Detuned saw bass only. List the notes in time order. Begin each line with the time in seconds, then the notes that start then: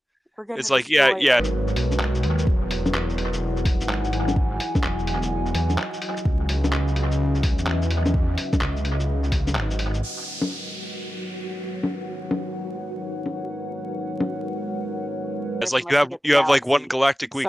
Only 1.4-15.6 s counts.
Already playing: G#1
1.76 B1
2.24 D#2
2.47 E1
3.81 G#1
4.84 E1
5.55 E2
6.26 C#2
7.58 E2
8.62 C#2
9.56 G#1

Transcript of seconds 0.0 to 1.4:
It's like yeah, yeah.